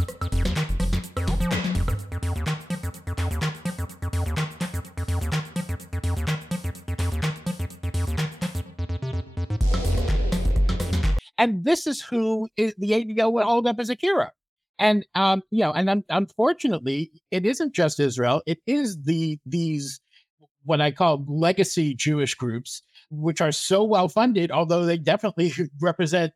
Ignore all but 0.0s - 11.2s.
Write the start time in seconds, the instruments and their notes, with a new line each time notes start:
0.08 cross-stick, closed hi-hat, cabasa
0.21 acid bass F2, closed hi-hat, cabasa, high woodblock
0.32 analog synth bass F1, acid bass F2, open hi-hat
0.45 acid bass D#2, cross-stick, snare, closed hi-hat, cabasa
0.56 acid bass D#3, clap, closed hi-hat, cabasa
0.69 analog synth bass F1, closed hi-hat, cabasa
0.80 analog synth bass F1, acid bass F3, cross-stick, open hi-hat
0.93 acid bass F2, snare, closed hi-hat, cabasa
1.04 closed hi-hat, cabasa
1.17 acid bass F2, cross-stick, open hi-hat, cabasa, high woodblock
1.27 analog synth bass F1, acid bass F3, snare, open hi-hat
1.40 acid bass F3, closed hi-hat, cabasa
1.51 acid bass D#2, cross-stick, clap, closed hi-hat, high tom, cabasa
1.64 snare, clap, high tom, cabasa
1.75 analog synth bass F1, acid bass F2, open hi-hat
1.88 acid bass F2, cross-stick, mid tom, cabasa, high woodblock
1.99 closed hi-hat, cabasa
2.12 acid bass F2, closed hi-hat, cabasa
2.23 acid bass F2, open hi-hat
2.36 acid bass D#2, closed hi-hat, cabasa
2.46 acid bass D#3, clap, closed hi-hat, cabasa
2.60 cabasa
2.70 acid bass F3, open hi-hat
2.83 acid bass F2, closed hi-hat, cabasa
2.94 closed hi-hat, cabasa
3.07 acid bass F2, closed hi-hat, cabasa
3.18 acid bass F2, clap, open hi-hat
3.31 acid bass D#2, closed hi-hat, cabasa
3.42 acid bass D#3, clap, closed hi-hat, cabasa
3.55 closed hi-hat, cabasa
3.65 acid bass F3, open hi-hat
3.79 acid bass F2, closed hi-hat, cabasa
3.89 closed hi-hat, cabasa
4.02 acid bass F2, closed hi-hat, cabasa
4.13 acid bass F2, open hi-hat
4.26 acid bass D#2, closed hi-hat, cabasa
4.37 acid bass D#3, clap, closed hi-hat, cabasa
4.51 cabasa
4.61 acid bass F3, clap, open hi-hat
4.74 acid bass F2, closed hi-hat, cabasa
4.85 closed hi-hat, cabasa
4.97 acid bass F2, open hi-hat, cabasa
5.08 acid bass F2, open hi-hat
5.21 acid bass D#2, closed hi-hat, cabasa
5.32 acid bass D#3, clap, closed hi-hat, cabasa
5.45 closed hi-hat, cabasa
5.56 acid bass F3, open hi-hat
5.69 acid bass F2, closed hi-hat, cabasa
5.80 closed hi-hat, cabasa
5.93 acid bass F2, closed hi-hat, cabasa
6.04 acid bass F2, open hi-hat
6.17 acid bass D#2, closed hi-hat, cabasa
6.27 acid bass D#3, clap, closed hi-hat, cabasa
6.41 cabasa
6.51 acid bass F3, open hi-hat
6.64 acid bass F2, closed hi-hat, cabasa
6.75 closed hi-hat, cabasa
6.88 acid bass F2, closed hi-hat, cabasa
6.99 acid bass F2, clap, open hi-hat
7.12 acid bass D#2, closed hi-hat, cabasa
7.23 acid bass D#3, clap, closed hi-hat, cabasa
7.36 closed hi-hat, cabasa
7.46 acid bass F3, open hi-hat
7.59 acid bass F2, closed hi-hat, cabasa
7.70 closed hi-hat, cabasa
7.83 acid bass F2, closed hi-hat, cabasa
7.94 acid bass F2, open hi-hat
8.07 acid bass D#2, closed hi-hat, cabasa
8.18 acid bass D#3, clap, closed hi-hat, cabasa
8.32 cabasa
8.42 acid bass F3, clap, open hi-hat
8.55 acid bass F2, closed hi-hat, cabasa
8.79 acid bass F2
8.89 acid bass F2
9.02 acid bass C3
9.13 acid bass F2
9.37 acid bass F2
9.50 acid bass G#2
9.61 kick, closed hi-hat, crash, downlifter, cabasa
9.74 acid bass F2, cross-stick, snare, high woodblock
9.85 analog synth bass F1, acid bass F2, open hi-hat, cabasa
9.98 acid bass D#2, cross-stick, closed hi-hat, cabasa
10.08 acid bass D#3, kick, clap, closed hi-hat, cabasa
10.21 analog synth bass F1
10.32 analog synth bass F1, acid bass F3, cross-stick, snare, open hi-hat, cabasa
10.45 acid bass F2, kick, closed hi-hat, cabasa
10.56 kick, cross-stick, closed hi-hat, cabasa
10.69 acid bass F2, snare, high woodblock
10.80 analog synth bass F2, acid bass F2, cross-stick, snare, open hi-hat, cabasa
10.93 acid bass D#2, snare, closed hi-hat, cabasa
11.04 acid bass D#3, kick, clap, closed hi-hat, cabasa